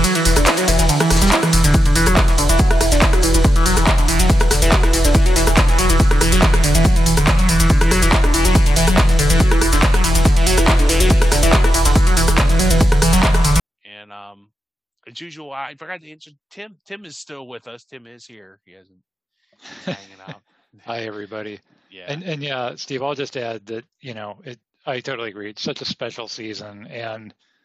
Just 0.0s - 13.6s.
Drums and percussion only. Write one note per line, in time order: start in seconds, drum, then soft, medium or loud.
0.04 closed hi-hat medium
0.04 ride medium
0.04 shaker medium
0.15 ride medium
0.15 shaker soft
0.25 open hi-hat loud
0.25 ride medium
0.25 shaker medium
0.36 cross-stick medium
0.36 closed hi-hat soft
0.36 closed hi-hat medium
0.36 ride medium
0.36 shaker medium
0.46 snare loud
0.46 clap loud
0.46 closed hi-hat medium
0.46 ride medium
0.46 shaker medium
0.57 closed hi-hat soft
0.57 ride medium
0.57 shaker soft
0.68 snare loud
0.68 open hi-hat loud
0.68 ride medium
0.68 shaker medium
0.79 snare soft
0.79 closed hi-hat medium
0.79 ride medium
0.79 shaker medium
0.89 closed hi-hat medium
0.89 ride medium
0.89 shaker medium
1.00 cross-stick medium
1.00 ride medium
1.00 shaker soft
1.10 cross-stick medium
1.10 snare medium
1.10 open hi-hat loud
1.10 ride medium
1.10 shaker medium
1.16 snare medium
1.16 shaker medium
1.22 snare loud
1.22 closed hi-hat medium
1.22 ride medium
1.22 shaker medium
1.26 snare medium
1.26 shaker medium
1.32 snare loud
1.32 clap loud
1.32 closed hi-hat medium
1.32 ride medium
1.32 shaker medium
1.43 cross-stick medium
1.43 ride medium
1.43 shaker soft
1.53 open hi-hat loud
1.53 ride medium
1.53 shaker medium
1.64 snare soft
1.64 closed hi-hat medium
1.64 ride medium
1.64 shaker medium
1.74 kick loud
1.74 closed hi-hat medium
1.74 ride medium
1.74 shaker medium
1.85 closed hi-hat soft
1.85 ride medium
1.85 shaker soft
1.95 snare soft
1.95 open hi-hat loud
1.95 ride medium
1.95 shaker medium
2.06 cross-stick medium
2.06 closed hi-hat soft
2.06 closed hi-hat medium
2.06 ride medium
2.06 shaker medium
2.17 kick loud
2.17 snare loud
2.17 clap loud
2.17 closed hi-hat medium
2.17 ride medium
2.17 shaker medium
2.28 snare medium
2.28 ride medium
2.28 shaker soft
2.38 open hi-hat loud
2.38 ride medium
2.38 shaker medium
2.49 closed hi-hat medium
2.49 ride medium
2.49 shaker medium
2.59 kick loud
2.59 closed hi-hat medium
2.59 ride medium
2.59 shaker medium
2.71 cross-stick medium
2.71 ride medium
2.71 shaker soft
2.81 cross-stick medium
2.81 open hi-hat loud
2.81 ride medium
2.81 shaker medium
2.92 snare medium
2.92 closed hi-hat medium
2.92 ride medium
2.92 shaker medium
3.02 kick loud
3.02 snare loud
3.02 clap loud
3.02 closed hi-hat medium
3.02 ride medium
3.02 shaker medium
3.02 shaker loud
3.13 cross-stick medium
3.13 closed hi-hat soft
3.13 ride medium
3.13 shaker soft
3.22 open hi-hat loud
3.22 ride medium
3.22 shaker medium
3.34 closed hi-hat medium
3.34 ride medium
3.34 shaker medium
3.44 kick loud
3.44 closed hi-hat medium
3.44 ride medium
3.44 shaker medium
3.56 ride medium
3.56 shaker soft
3.66 open hi-hat loud
3.66 ride medium
3.66 shaker medium
3.77 cross-stick medium
3.77 closed hi-hat medium
3.77 closed hi-hat soft
3.77 ride medium
3.77 shaker medium
3.87 kick loud
3.87 snare loud
3.87 clap loud
3.87 closed hi-hat medium
3.87 ride medium
3.87 shaker medium
3.98 closed hi-hat soft
3.98 ride medium
3.98 shaker soft
4.08 open hi-hat loud
4.08 ride medium
4.08 shaker medium
4.20 closed hi-hat medium
4.20 ride medium
4.20 shaker medium
4.30 kick loud
4.30 closed hi-hat medium
4.30 ride medium
4.30 shaker medium
4.40 cross-stick loud
4.40 closed hi-hat soft
4.40 ride medium
4.40 shaker soft
4.50 cross-stick medium
4.50 snare soft
4.50 open hi-hat loud
4.50 ride medium
4.50 shaker medium
4.62 snare soft
4.62 closed hi-hat medium
4.62 ride medium
4.62 shaker medium
4.72 kick loud
4.72 snare loud
4.72 clap loud
4.72 closed hi-hat medium
4.72 ride medium
4.72 shaker medium
4.83 cross-stick medium
4.83 ride medium
4.83 shaker soft
4.93 open hi-hat loud
4.93 ride medium
4.93 shaker medium
5.05 snare soft
5.05 closed hi-hat medium
5.05 ride medium
5.05 shaker medium
5.15 kick loud
5.15 closed hi-hat medium
5.15 ride medium
5.15 shaker medium
5.26 closed hi-hat soft
5.26 ride medium
5.26 shaker soft
5.36 snare soft
5.36 open hi-hat loud
5.36 ride medium
5.36 shaker medium
5.47 cross-stick loud
5.47 closed hi-hat medium
5.47 closed hi-hat soft
5.47 ride medium
5.47 shaker medium
5.57 kick loud
5.57 snare loud
5.57 clap loud
5.57 closed hi-hat medium
5.57 ride medium
5.57 shaker medium
5.68 snare medium
5.68 ride medium
5.68 shaker soft
5.79 open hi-hat loud
5.79 ride medium
5.79 shaker medium
5.90 closed hi-hat medium
5.90 ride medium
5.90 shaker medium
6.00 kick loud
6.00 closed hi-hat medium
6.00 ride medium
6.00 shaker medium
6.11 cross-stick medium
6.11 ride medium
6.11 shaker soft
6.21 cross-stick medium
6.21 open hi-hat loud
6.21 ride medium
6.21 shaker medium
6.32 snare medium
6.32 closed hi-hat medium
6.32 ride medium
6.32 shaker medium
6.42 kick loud
6.42 snare loud
6.42 clap loud
6.42 closed hi-hat medium
6.42 ride medium
6.42 shaker medium
6.54 cross-stick loud
6.54 closed hi-hat soft
6.54 ride medium
6.54 shaker soft
6.63 open hi-hat loud
6.63 ride medium
6.63 shaker medium
6.75 closed hi-hat medium
6.75 ride medium
6.75 shaker medium
6.85 kick loud
6.85 closed hi-hat medium
6.85 ride medium
6.85 shaker medium
6.96 ride medium
6.96 shaker soft
7.06 open hi-hat loud
7.06 ride medium
7.06 shaker medium
7.17 cross-stick loud
7.17 closed hi-hat soft
7.17 closed hi-hat medium
7.17 ride medium
7.17 shaker medium
7.27 kick loud
7.27 snare loud
7.27 clap loud
7.27 closed hi-hat medium
7.27 ride medium
7.27 shaker medium
7.39 closed hi-hat soft
7.39 ride medium
7.39 shaker soft
7.49 open hi-hat loud
7.49 ride medium
7.60 closed hi-hat medium
7.60 ride medium
7.60 shaker medium
7.70 kick loud
7.70 closed hi-hat medium
7.70 ride medium
7.70 shaker medium
7.81 cross-stick loud
7.81 closed hi-hat soft
7.81 ride medium
7.81 shaker soft
7.91 cross-stick medium
7.91 snare soft
7.91 open hi-hat loud
7.91 ride medium
7.91 shaker medium
8.02 snare soft
8.02 closed hi-hat medium
8.02 ride medium
8.02 shaker medium
8.13 kick loud
8.13 snare loud
8.13 clap loud
8.13 closed hi-hat medium
8.13 ride medium
8.13 shaker medium
8.24 cross-stick loud
8.24 ride medium
8.24 shaker soft
8.34 open hi-hat loud
8.34 ride medium
8.34 shaker medium
8.45 snare soft
8.45 closed hi-hat medium
8.45 ride medium
8.45 shaker medium
8.55 kick loud
8.55 closed hi-hat medium
8.55 ride medium
8.55 shaker medium
8.66 closed hi-hat soft
8.66 ride medium
8.66 shaker soft
8.76 snare soft
8.76 open hi-hat loud
8.76 ride medium
8.76 shaker medium
8.88 cross-stick loud
8.88 closed hi-hat medium
8.88 closed hi-hat soft
8.88 ride medium
8.88 shaker medium
8.98 kick loud
8.98 snare loud
8.98 clap loud
8.98 closed hi-hat medium
8.98 ride medium
8.98 shaker medium
9.09 snare medium
9.09 ride medium
9.09 shaker soft
9.19 open hi-hat loud
9.19 ride medium
9.19 shaker medium
9.30 closed hi-hat medium
9.30 ride medium
9.30 shaker medium
9.40 kick loud
9.40 closed hi-hat medium
9.40 ride medium
9.40 shaker medium
9.51 cross-stick loud
9.51 ride medium
9.51 shaker soft
9.61 cross-stick medium
9.61 open hi-hat loud
9.61 ride medium
9.61 shaker medium
9.73 snare medium
9.73 closed hi-hat medium
9.73 ride medium
9.73 shaker medium
9.83 kick loud
9.83 snare loud
9.83 clap loud
9.83 closed hi-hat medium
9.83 ride medium
9.83 shaker medium
9.94 cross-stick loud
9.94 closed hi-hat soft
9.94 ride medium
9.94 shaker soft
10.04 open hi-hat loud
10.04 ride medium
10.04 shaker medium
10.15 closed hi-hat medium
10.15 ride medium
10.15 shaker medium
10.25 kick loud
10.25 closed hi-hat medium
10.25 ride medium
10.25 shaker medium
10.36 ride medium
10.36 shaker soft
10.47 open hi-hat loud
10.47 ride medium
10.47 shaker medium
10.57 cross-stick loud
10.57 closed hi-hat soft
10.57 closed hi-hat medium
10.57 ride medium
10.57 shaker medium
10.68 kick loud
10.68 snare loud
10.68 clap loud
10.68 closed hi-hat medium
10.68 ride medium
10.68 shaker medium
10.79 closed hi-hat soft
10.79 ride medium
10.79 shaker soft
10.89 open hi-hat loud
10.89 ride medium
10.89 shaker medium
11.00 closed hi-hat medium
11.00 ride medium
11.00 shaker medium
11.10 kick loud
11.10 closed hi-hat medium
11.10 ride medium
11.10 shaker medium
11.22 cross-stick medium
11.22 closed hi-hat soft
11.22 ride medium
11.22 shaker soft
11.31 cross-stick medium
11.31 snare medium
11.31 open hi-hat loud
11.31 ride medium
11.31 shaker medium
11.43 snare soft
11.43 closed hi-hat medium
11.43 ride medium
11.43 shaker medium
11.53 kick loud
11.53 snare loud
11.53 clap loud
11.53 closed hi-hat medium
11.53 ride medium
11.53 shaker medium
11.64 cross-stick loud
11.64 ride medium
11.64 shaker soft
11.74 open hi-hat loud
11.74 ride medium
11.74 shaker medium
11.85 snare soft
11.85 closed hi-hat medium
11.85 ride medium
11.85 shaker medium
11.96 kick loud
11.96 closed hi-hat medium
11.96 ride medium
11.96 shaker medium
11.96 shaker loud
12.07 closed hi-hat soft
12.07 ride medium
12.07 shaker soft
12.16 snare soft
12.16 open hi-hat loud
12.16 ride medium
12.16 shaker medium
12.28 cross-stick medium
12.28 closed hi-hat medium
12.28 closed hi-hat soft
12.28 ride medium
12.28 shaker medium
12.37 kick loud
12.37 snare loud
12.37 clap loud
12.37 closed hi-hat medium
12.37 ride medium
12.37 shaker medium
12.49 snare soft
12.49 ride medium
12.49 shaker soft
12.59 open hi-hat loud
12.59 ride medium
12.59 shaker medium
12.71 closed hi-hat medium
12.71 ride medium
12.71 shaker medium
12.81 kick loud
12.81 closed hi-hat medium
12.81 ride medium
12.81 shaker medium
12.92 cross-stick medium
12.92 ride medium
12.92 shaker soft
13.02 cross-stick medium
13.02 open hi-hat loud
13.02 ride medium
13.02 shaker medium
13.13 snare medium
13.13 closed hi-hat medium
13.13 ride medium
13.13 shaker medium
13.23 kick loud
13.23 snare loud
13.23 clap loud
13.23 closed hi-hat medium
13.23 ride medium
13.23 shaker loud
13.23 shaker medium
13.34 cross-stick medium
13.34 closed hi-hat soft
13.34 ride medium
13.34 shaker soft
13.44 open hi-hat loud
13.44 ride medium
13.44 shaker medium
13.56 closed hi-hat medium
13.56 ride medium
13.56 shaker medium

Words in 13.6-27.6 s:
and um, as usual, I forgot to answer. Tim Tim is still with us. Tim is here. He hasn't hanging out. Hi, everybody. Yeah. And and yeah, Steve, I'll just add that you know it. I totally agree. It's such a special season, and